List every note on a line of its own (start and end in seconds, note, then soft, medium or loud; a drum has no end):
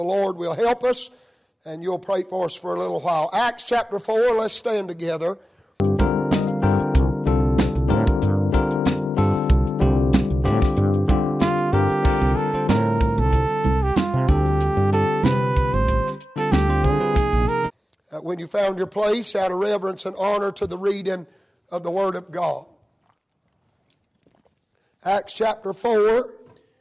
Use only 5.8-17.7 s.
5.80 5.94 G2 medium
5.80 5.95 D3 medium
5.80 5.95 G3 medium
5.80 5.95 C4 medium
5.80 5.96 F4 medium
5.80 5.96 G4 loud
5.84 closed hi-hat soft
5.99 6.59 D3 medium
5.99 6.59 G3 medium
5.99 6.59 C4 medium
5.99 6.60 F4 medium
5.99 6.60 A#4 medium
5.99 kick medium
5.99 closed hi-hat medium
5.99 muted conga soft
5.99 high conga medium
6.31 6.47 D#5 medium
6.31 snare loud
6.31 closed hi-hat medium
6.31 high conga medium
6.47 6.61 F5 medium
6.47 closed hi-hat soft
6.62 6.77 G2 medium
6.62 7.23 D3 medium
6.62 7.23 G3 medium
6.62 7.23 C4 medium
6.62 7.23 F4 medium
6.62 7.23 A#4 medium
6.62 6.92 G5 medium
6.62 open hi-hat medium
6.80 muted fretless electric bass stroke soft
6.80 closed hi-hat soft
6.95 7.08 C2 medium
6.95 kick medium
6.95 closed hi-hat medium
6.95 muted conga soft
7.25 7.66 C2 loud
7.25 7.86 D3 medium
7.25 7.86 G3 medium
7.25 7.87 C4 medium
7.25 7.87 F4 medium
7.25 7.87 A4 medium
7.25 closed hi-hat medium
7.58 snare loud
7.58 closed hi-hat medium
7.58 high conga medium
7.75 7.92 C2 medium
7.75 closed hi-hat soft
7.88 8.04 A2 medium
7.88 8.49 D3 medium
7.88 8.50 G3 medium
7.88 8.50 C4 medium
7.88 8.50 F4 medium
7.88 8.50 A#4 medium
7.88 closed hi-hat medium
7.88 muted conga soft
7.88 high conga medium
8.07 kick medium
8.07 closed hi-hat soft
8.22 8.48 G2 medium
8.22 closed hi-hat medium
8.22 muted conga soft
8.52 9.13 D3 medium
8.52 9.13 G3 medium
8.52 9.14 C4 medium
8.52 9.14 F4 medium
8.52 9.14 A#4 medium
8.52 kick medium
8.52 closed hi-hat medium
8.52 muted conga soft
8.71 closed hi-hat soft
8.86 snare loud
8.86 closed hi-hat medium
8.86 high conga medium
9.16 9.32 G2 medium
9.16 9.77 D3 medium
9.16 9.77 G3 medium
9.16 9.77 C4 medium
9.16 9.78 F4 medium
9.16 9.78 A4 loud
9.16 open hi-hat medium
9.35 muted fretless electric bass stroke soft
9.50 9.63 C2 medium
9.50 kick medium
9.50 closed hi-hat medium
9.50 muted conga soft
9.67 closed hi-hat soft
9.79 10.21 C2 loud
9.79 10.41 D3 medium
9.79 10.41 G3 medium
9.79 10.41 C4 medium
9.79 10.41 F4 medium
9.79 10.42 G4 medium
9.79 closed hi-hat medium
9.79 low conga medium
10.13 snare loud
10.13 closed hi-hat medium
10.13 high conga medium
10.13 low conga medium
10.30 10.47 C2 medium
10.30 closed hi-hat soft
10.44 10.59 A2 medium
10.44 11.05 D3 medium
10.44 11.05 G3 medium
10.44 11.05 C4 medium
10.44 11.05 F4 medium
10.44 11.06 G4 loud
10.44 snare soft
10.44 open hi-hat medium
10.62 kick medium
10.62 snare soft
10.77 11.03 G2 medium
10.77 closed hi-hat medium
10.77 muted conga soft
10.94 closed hi-hat soft
11.08 11.69 D3 medium
11.08 11.69 G3 medium
11.08 11.69 C4 medium
11.08 11.70 F4 medium
11.08 11.70 G4 medium
11.08 kick medium
11.08 closed hi-hat medium
11.08 muted conga soft
11.08 high conga medium
11.40 11.74 F4 medium
11.40 snare medium
11.40 closed hi-hat medium
11.40 high conga medium
11.58 closed hi-hat soft
11.72 11.87 G2 medium
11.72 12.02 D3 medium
11.72 12.02 G3 medium
11.72 12.02 C4 medium
11.72 12.03 F4 medium
11.72 12.38 G4 medium
11.72 12.04 A#4 medium
11.72 closed hi-hat soft
11.90 muted fretless electric bass stroke soft
11.90 closed hi-hat soft
12.03 12.50 D3 medium
12.03 12.50 G3 medium
12.03 12.50 C4 medium
12.03 12.50 F4 medium
12.03 12.51 A#4 medium
12.03 muted fretless electric bass stroke soft
12.03 kick loud
12.03 crash medium
12.03 muted conga soft
12.21 12.34 C2 medium
12.36 12.68 A4 medium
12.36 closed hi-hat soft
12.36 muted conga soft
12.53 13.73 D3 medium
12.53 13.73 G3 soft
12.53 13.73 C4 soft
12.53 13.74 F4 medium
12.53 13.74 C5 medium
12.53 muted fretless electric bass stroke soft
12.53 closed hi-hat soft
12.69 13.19 A2 medium
12.69 13.21 A#4 medium
12.69 snare medium
12.69 closed hi-hat medium
12.69 high conga medium
12.85 closed hi-hat soft
13.01 kick medium
13.01 closed hi-hat medium
13.18 13.44 C2 medium
13.18 13.84 A4 medium
13.32 kick medium
13.32 closed hi-hat medium
13.32 muted conga soft
13.49 closed hi-hat soft
13.64 13.91 C2 medium
13.64 closed hi-hat medium
13.64 high conga medium
13.83 13.98 G4 medium
13.96 14.30 F4 medium
13.96 muted fretless electric bass stroke soft
13.96 snare loud
13.96 closed hi-hat medium
13.96 high conga medium
14.14 14.26 C3 medium
14.28 14.68 D2 medium
14.28 14.89 D3 medium
14.28 14.89 G3 medium
14.28 14.89 C4 medium
14.28 14.89 F4 medium
14.28 14.92 G4 medium
14.28 14.89 A4 medium
14.28 kick medium
14.28 closed hi-hat medium
14.46 closed hi-hat soft
14.60 closed hi-hat medium
14.60 muted conga soft
14.77 15.03 G2 medium
14.92 16.13 D3 medium
14.92 16.13 G3 medium
14.92 16.13 C4 medium
14.92 16.13 F4 medium
14.92 16.14 G4 medium
14.92 15.26 A4 medium
14.92 closed hi-hat soft
14.92 muted conga soft
15.23 15.75 C3 medium
15.23 15.75 B4 medium
15.23 snare medium
15.23 closed hi-hat medium
15.23 high conga medium
15.56 kick medium
15.56 closed hi-hat medium
15.74 15.99 A1 medium
15.74 16.10 C5 medium
15.88 kick medium
15.88 closed hi-hat medium
15.88 muted conga soft
16.07 snare soft
16.21 closed hi-hat soft
16.36 16.66 D3 medium
16.36 16.67 G3 medium
16.36 16.67 C4 medium
16.36 16.67 F4 medium
16.36 16.53 A4 medium
16.36 16.67 A4 medium
16.36 closed hi-hat soft
16.52 16.85 D2 medium
16.52 16.86 G4 medium
16.52 snare medium
16.52 closed hi-hat medium
16.52 high conga medium
16.68 16.98 D3 medium
16.68 16.99 G3 medium
16.68 16.99 C4 medium
16.68 16.99 F4 medium
16.68 16.99 C5 medium
16.68 closed hi-hat soft
16.84 16.98 D3 medium
16.84 17.50 G#4 medium
16.84 kick medium
16.84 closed hi-hat soft
16.99 17.14 D3 medium
16.99 17.14 G3 medium
16.99 17.15 C4 medium
16.99 17.15 F4 medium
16.99 17.15 B4 medium
17.14 17.61 C3 medium
17.14 17.61 F3 medium
17.14 17.61 A#3 medium
17.14 17.62 D#4 medium
17.14 17.62 G#4 medium
17.14 muted fretless electric bass stroke soft
17.14 kick medium
17.14 closed hi-hat medium
17.14 muted conga soft
17.33 17.45 A#1 medium
17.48 17.70 A#4 medium
17.48 closed hi-hat medium
17.63 17.70 C3 medium
17.63 17.70 F3 soft
17.63 17.70 A#3 medium
17.63 17.70 D#4 medium
17.63 17.70 A#4 medium
17.63 muted fretless electric bass stroke soft
17.63 closed hi-hat soft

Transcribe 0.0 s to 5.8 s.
Lord will help us and you'll pray for us for a little while. Acts chapter 4, let's stand together.